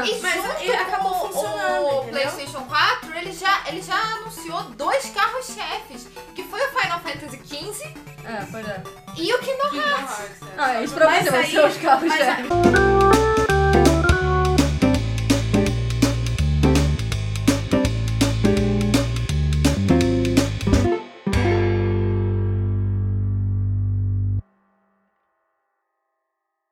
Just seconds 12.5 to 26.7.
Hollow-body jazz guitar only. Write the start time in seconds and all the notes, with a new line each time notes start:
12.65 G3 B3 F4 A4
13.74 G3 B3 F4 A4
14.82 G3 C4 D4
15.54 G#3 D4 G4
16.63 D3 A3 C4 G4
17.73 G3 C4 D4
18.44 G#3 D4 G4
19.90 F#3 C4 F4
20.67 G3
20.76 B3
20.84 F4
20.92 A4
21.27 G3
21.37 B3
21.45 F4
21.51 A4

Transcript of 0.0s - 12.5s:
E Mas junto ele acabou com funcionando, o entendeu? PlayStation 4, ele já, ele já anunciou dois carros-chefes, que foi o Final Fantasy XV É, pois é. e o Kingdom Kingdom Hearts. Hearts, é. Ah, vai aí- ser os carros Mas, chefes.